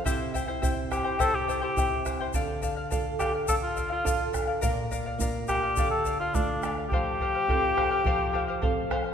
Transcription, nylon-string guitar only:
X:1
M:2/4
L:1/8
Q:1/4=105
K:F
V:1 name="Nylon-string guitar"
C,2 [CEG]2 | C,2 [CEG]2 | D,2 [DFA]2 | D,2 [DFA]2 |
B,,2 [B,DF]2 | D,2 [A,DF]2 | F,2 [CFA]2 | F,2 [CFA]2 |]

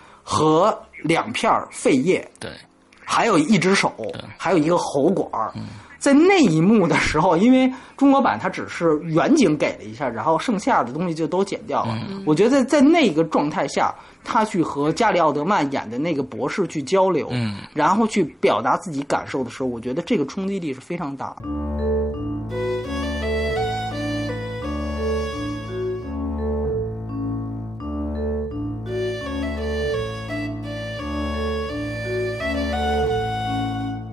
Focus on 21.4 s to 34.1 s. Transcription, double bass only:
X:1
M:9/8
L:1/8
Q:3/8=57
K:D
V:1 name="Double bass" clef=bass
D,,2 A,,,2 D,,2 A,,,3 | D,,2 A,,,2 D,,2 A,,,3 | D,,2 A,,,2 D,,2 A,,,3 | D,,2 A,,,2 D,,2 A,,,3 |]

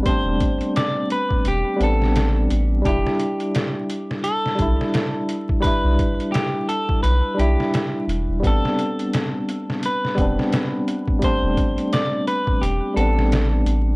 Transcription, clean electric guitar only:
X:1
M:4/4
L:1/8
Q:"Swing 16ths" 1/4=86
K:Am
V:1 name="Clean electric guitar"
c2 d B G A2 z | G4 A4 | B2 G A B G2 z | A4 B4 |
c2 d B G A2 z |]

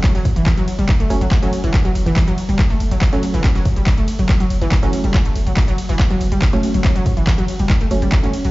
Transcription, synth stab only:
X:1
M:4/4
L:1/16
Q:1/4=141
K:F#phr
V:1 name="Synth stab"
z8 z2 [F,A,C] z2 [F,A,C] z2 | z12 z [F,A,C]2 z | z12 z [F,A,C]2 z | z12 z [F,A,C]2 z |
z8 z2 [F,A,C] z2 [F,A,C] z2 |]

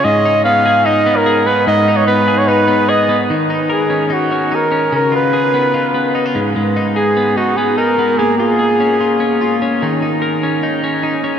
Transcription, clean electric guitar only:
X:1
M:4/4
L:1/16
Q:1/4=147
K:Abdor
V:1 name="Clean electric guitar"
A,,2 E2 C2 A2 E2 C2 A2 C2 | A,,2 E2 C2 A2 E2 C2 A2 C2 | E,2 E2 B2 D2 E2 D2 E2 D2 | D,2 F2 A2 C2 F2 C2 E F A,,2 |
A,,2 E2 A2 C2 E2 C2 E2 C2 | B,2 F2 A2 D2 F2 D2 F2 D2 | E,2 E2 B2 D2 E2 D2 E2 D2 |]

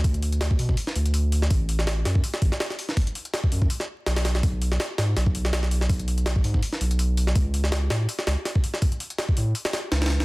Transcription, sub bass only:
X:1
M:4/4
L:1/8
Q:"Swing 16ths" 1/4=164
K:A
V:1 name="Sub bass" clef=bass
D,,3 B,, z D,,3 | A,,,3 F,, z A,,, z2 | z3 F,, z2 B,,,2 | B,,,2 z G,, B,,,4- |
B,,,3 G,, z B,,,3 | C,,3 A,, z C,, z2 | z3 A,, z2 C,,2 |]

